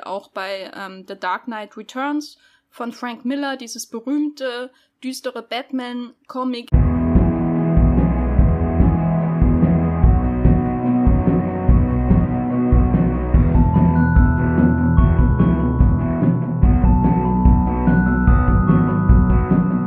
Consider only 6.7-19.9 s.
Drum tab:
CC |----------------|----------------|----------------|----------------|
HH |x-x-x-x-x-x-x-x-|x-x-x-x-x-x-x-x-|x-x-x-x-x-x-x-x-|x-x-x-x-x-x-x-x-|
SD |----o-------o---|----o-------o---|----o------oo---|----o-------o---|
BD |o---o-----o-----|o---o-----o-----|o---o-----o-----|o---o-----o-----|

CC |x---------------|----------------|----------------|----------------|
HH |--x-x-x-x-x-x-x-|x-x-x-x-x-x-x-x-|x-x-x-x-x-x-x-x-|x-x-x-x-x-x-x-x-|
SD |----o-------o---|----o-------o---|----o-------o---|----o-------o---|
BD |o-o-----o-------|o-o-----o-------|o-o-----o-------|o-o-----o-o-----|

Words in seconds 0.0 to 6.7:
auch bei ähm, The Dark Knight Returns von Frank Miller, dieses berühmte, düstere Batman-Comic,